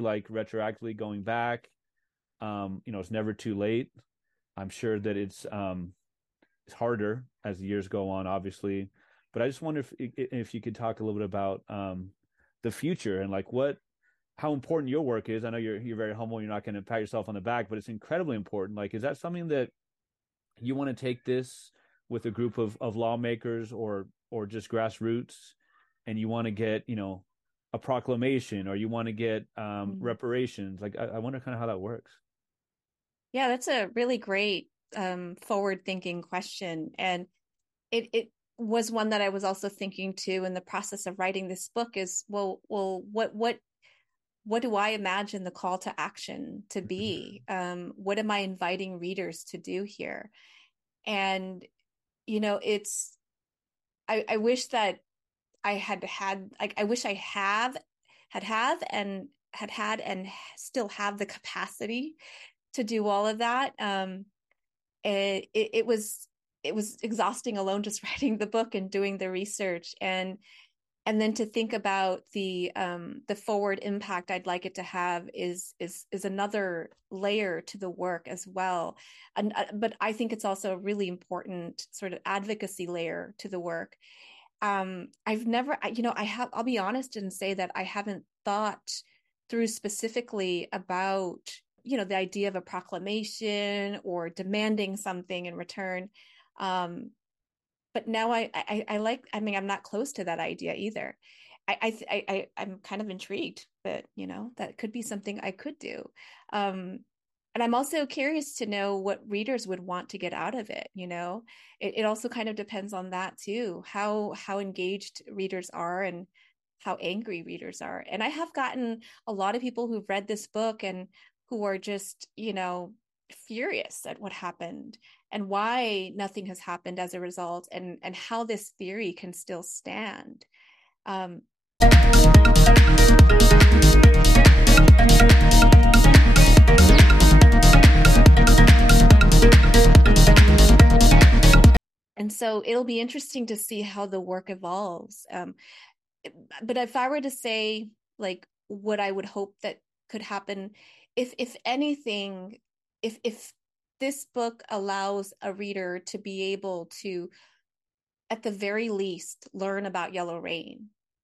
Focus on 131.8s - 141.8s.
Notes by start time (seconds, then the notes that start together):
Already playing: D#4 A#4 D#5
131.82 D#1 A#3, closed hi-hat
131.92 D#3, kick, clap, closed hi-hat
132.03 D#1, closed hi-hat
132.13 D#1 A#3, open hi-hat, high woodblock
132.24 D#1 D#3, closed hi-hat
132.34 G#3, kick, closed hi-hat
132.45 D#1 A#3, closed hi-hat, high woodblock
132.56 D#1 D#3, open hi-hat
132.66 D#1 A#3, closed hi-hat
132.77 A#3, kick, clap, closed hi-hat
132.87 D#1 D#3, high woodblock
132.98 D#1 A#3, open hi-hat
133.08 D#1 A#3, closed hi-hat
133.19 D#3, kick, closed hi-hat
133.30 D#1 G#3, high woodblock
133.40 D#1 A#3, open hi-hat
133.51 F1 D#3 G#3, closed hi-hat
133.61 kick, clap, closed hi-hat, high woodblock
133.72 C#2 A#3, closed hi-hat
133.82 G#1 D#3, open hi-hat
133.93 G#1, closed hi-hat
134.03 A#3, kick, closed hi-hat, high woodblock
134.14 D#1 D#3, closed hi-hat
134.25 D#1, open hi-hat
134.35 D#1 A#3 C#4, closed hi-hat
134.46 D#3, kick, clap, closed hi-hat, high woodblock
134.56 D#1
134.67 D#1 A#3 C#4, open hi-hat
134.77 D#1 D#3, high woodblock
134.88 kick, closed hi-hat
134.99 D#1 A#3
135.09 D#1 D#3, open hi-hat
135.20 D#1 A#3, closed hi-hat, high woodblock
135.30 A#3, kick, clap, closed hi-hat
135.41 D#1 D#3, closed hi-hat
135.51 D#1, open hi-hat
135.62 D#1 A#3, closed hi-hat, high woodblock
135.72 D#3 A#3, kick, closed hi-hat
135.83 D#1, closed hi-hat
135.94 D#1 A#3, open hi-hat, high woodblock
136.04 D#1 D#3 C#4, closed hi-hat
136.15 kick, clap, closed hi-hat
136.25 D#1 A#3
136.36 D#1 D#3 C#4, open hi-hat, high woodblock
136.46 D#1, open hi-hat
136.57 A#3, kick, closed hi-hat
136.68 F1 D#3 A#3, closed hi-hat
136.78 D#2 F#3, open hi-hat, high woodblock
136.89 F1 G#3 D#4, closed hi-hat
136.99 C#3, kick, clap, closed hi-hat
137.10 G#1, closed hi-hat, high woodblock
137.20 G#1 F3, open hi-hat
137.31 G#1 D#3, closed hi-hat
137.42 D#3 A#3, kick, closed hi-hat
137.52 D#1 A#3, closed hi-hat
137.63 D#1 D#3, open hi-hat
137.73 D#1 D#3 C#4, closed hi-hat, high woodblock
137.84 A#3, kick, clap, closed hi-hat
137.94 D#1 D#3
138.05 D#1 D#3 C#4, open hi-hat, high woodblock
138.15 D#1 A#3, closed hi-hat
138.26 D#3, kick, closed hi-hat
138.37 D#1 D#3 A#3
138.47 D#1 A#3, open hi-hat, high woodblock
138.58 D#1 D#3 A#3, closed hi-hat
138.68 kick, clap, closed hi-hat
138.79 D#1 A#3, closed hi-hat
138.89 D#1 D#3, open hi-hat, high woodblock
139.00 D#1 D#3, closed hi-hat
139.10 G#3 A#3, kick, closed hi-hat
139.21 D#1 D#3, closed hi-hat, high woodblock
139.32 D#1 D#3, open hi-hat
139.42 D#1 A#3, closed hi-hat
139.53 D#3, kick, clap, closed hi-hat
139.63 D#1 D#3, high woodblock
139.74 D#1 A#3, open hi-hat
139.84 D#1 D#3, closed hi-hat
139.95 D#3, kick, closed hi-hat
140.06 D#1 G#3 A#3, high woodblock
140.16 D#1 D#3, open hi-hat
140.27 F1 D#3 G#3, closed hi-hat
140.37 A#3, kick, clap, closed hi-hat, high woodblock
140.48 C#2 D#3, closed hi-hat
140.58 G#1 D#3, open hi-hat
140.69 G#1 A#3, closed hi-hat
140.79 D#3 A#3, kick, closed hi-hat, high woodblock
140.90 D#1 D#3, closed hi-hat
141.01 D#1 A#3, open hi-hat
141.11 D#1 D#3 C#4, closed hi-hat
141.22 kick, clap, closed hi-hat, high woodblock
141.32 D#1 A#3
141.43 D#1 D#3 C#4, open hi-hat
141.53 D#1 D#3, closed hi-hat, high woodblock
141.64 A#3, kick, closed hi-hat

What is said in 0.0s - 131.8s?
like retroactively going back um, you know, it's never too late. I'm sure that it's um, it's harder as the years go on, obviously. But I just wonder if if you could talk a little bit about um, the future and like what how important your work is. I know you're you're very humble. You're not going to pat yourself on the back, but it's incredibly important. Like, is that something that you want to take this with a group of of lawmakers or or just grassroots, and you want to get you know a proclamation or you want to get um, mm-hmm. reparations? Like, I, I wonder kind of how that works. Yeah, that's a really great um, forward thinking question. And it, it was one that I was also thinking too in the process of writing this book is, well, well, what, what, what do I imagine the call to action to be? Um, what am I inviting readers to do here? And, you know, it's, I, I wish that I had had, like, I wish I have, had have and had had and still have the capacity to do all of that. Um, it, it, it was, it was exhausting alone just writing the book and doing the research and and then to think about the um, the forward impact I'd like it to have is is is another layer to the work as well. And uh, but I think it's also a really important sort of advocacy layer to the work. Um, I've never, you know, I have. I'll be honest and say that I haven't thought through specifically about you know the idea of a proclamation or demanding something in return. Um, but now I, I, I like I mean I'm not close to that idea either. I I I I'm kind of intrigued, but you know that could be something I could do. Um, and I'm also curious to know what readers would want to get out of it. You know, it, it also kind of depends on that too, how how engaged readers are and how angry readers are. And I have gotten a lot of people who've read this book and who are just you know furious at what happened and why nothing has happened as a result and and how this theory can still stand. Um,